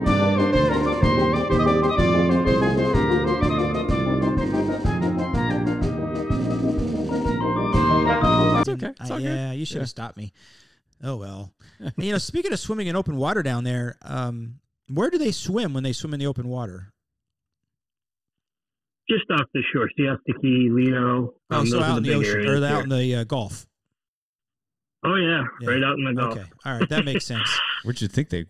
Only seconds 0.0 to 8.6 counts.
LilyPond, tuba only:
\new Staff \with { instrumentName = "Tuba" } { \clef bass \time 6/8 \key ees \major \tempo 4. = 125 g,4. d,4. | ees,4. ees,4. | f,4. c,4. | d,4. d,4. |
c,4. g,,4. | f,4. bes,,4. | ees,4. bes,,4. | ees,4. bes,,4. |
ees,4. bes,,4. | }